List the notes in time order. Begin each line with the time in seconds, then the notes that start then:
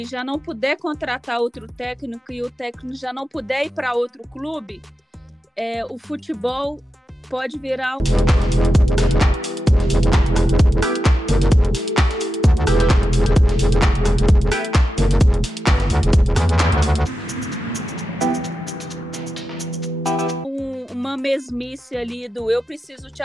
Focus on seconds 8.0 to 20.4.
Already playing: E4 G4 B4
8.05 E1, snare, open hi-hat, shaker
8.19 closed hi-hat
8.28 kick, snare, clap, closed hi-hat, open hi-hat
8.42 snare, closed hi-hat
8.52 E1, open hi-hat, shaker
8.65 closed hi-hat
8.75 E1, kick, closed hi-hat, shaker
8.88 closed hi-hat
8.98 cross-stick, snare, open hi-hat, shaker
9.11 E1, closed hi-hat
9.21 kick, clap, closed hi-hat, shaker
9.34 closed hi-hat
9.44 open hi-hat, shaker
9.57 closed hi-hat
9.67 E1 A4, kick, closed hi-hat, shaker
9.80 snare, closed hi-hat
9.90 E1, open hi-hat, shaker
10.03 closed hi-hat
10.13 kick, snare, clap, closed hi-hat, shaker
10.26 E1, closed hi-hat
10.36 cross-stick, open hi-hat, shaker
10.49 E1, closed hi-hat
10.59 kick, closed hi-hat, shaker
10.72 closed hi-hat
10.82 B3 E4 G4, cross-stick, open hi-hat, shaker
10.95 closed hi-hat
11.05 kick, snare, clap, closed hi-hat, shaker
11.28 F#1, open hi-hat, shaker
11.41 closed hi-hat
11.52 E1, kick, closed hi-hat, shaker
11.65 closed hi-hat
11.75 snare, open hi-hat, shaker
11.88 closed hi-hat
11.97 kick, snare, clap, closed hi-hat, open hi-hat
12.11 snare, closed hi-hat
12.21 open hi-hat, shaker
12.34 closed hi-hat
12.44 D2, kick, closed hi-hat, shaker
12.57 closed hi-hat
12.67 E1 B3 E4 G4, cross-stick, open hi-hat, shaker
12.80 B3 E4 G4, closed hi-hat
12.90 E1, kick, snare, clap, closed hi-hat, shaker
13.03 closed hi-hat
13.13 open hi-hat, shaker
13.26 E1, closed hi-hat
13.36 E1, kick, closed hi-hat, shaker
13.49 snare, closed hi-hat
13.59 E1, open hi-hat, shaker
13.72 closed hi-hat
13.82 kick, snare, clap, closed hi-hat, shaker
13.95 E1, closed hi-hat
14.05 cross-stick, open hi-hat, shaker
14.18 E1, closed hi-hat
14.28 kick, closed hi-hat, shaker
14.41 closed hi-hat
14.52 B3 E4 G4, cross-stick, open hi-hat, shaker
14.65 closed hi-hat
14.74 kick, snare, clap, closed hi-hat, shaker
14.98 F#1, open hi-hat, shaker
15.11 closed hi-hat
15.21 E1, kick, closed hi-hat, shaker
15.34 closed hi-hat
15.44 snare, open hi-hat, shaker
15.57 closed hi-hat
15.67 G1, kick, snare, clap, closed hi-hat, open hi-hat
15.80 snare, closed hi-hat
15.90 D2, open hi-hat, shaker
16.03 E1, closed hi-hat
16.13 E1, kick, closed hi-hat, shaker
16.26 closed hi-hat
16.36 E2, cross-stick, clap, open hi-hat, shaker
16.49 closed hi-hat
16.59 snare, clap, closed hi-hat, shaker
16.72 D2, closed hi-hat
16.82 open hi-hat, shaker
16.95 closed hi-hat
17.06 E3 E4 G4 B4, downlifter, cabasa, shaker
17.18 snare
17.29 cabasa, shaker
17.42 cabasa
17.52 cabasa, shaker
17.75 cabasa, shaker
17.88 cabasa
17.98 cabasa, shaker
18.21 B3 E4 G4, cabasa, shaker
18.34 cabasa
18.44 cabasa, shaker
18.67 cabasa, shaker
18.80 closed hi-hat, cabasa
18.90 cabasa, shaker
19.13 snare, cabasa, shaker
19.27 cabasa
19.36 open hi-hat, cabasa
19.49 snare
19.59 cabasa, shaker
19.73 cabasa
19.83 cabasa, shaker
20.06 B3 E4 G4, cabasa, shaker
20.18 B3 E4 G4, cabasa
20.29 cabasa, shaker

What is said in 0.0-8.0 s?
já não puder contratar outro técnico e o técnico já não puder ir para outro clube, é, o futebol pode virar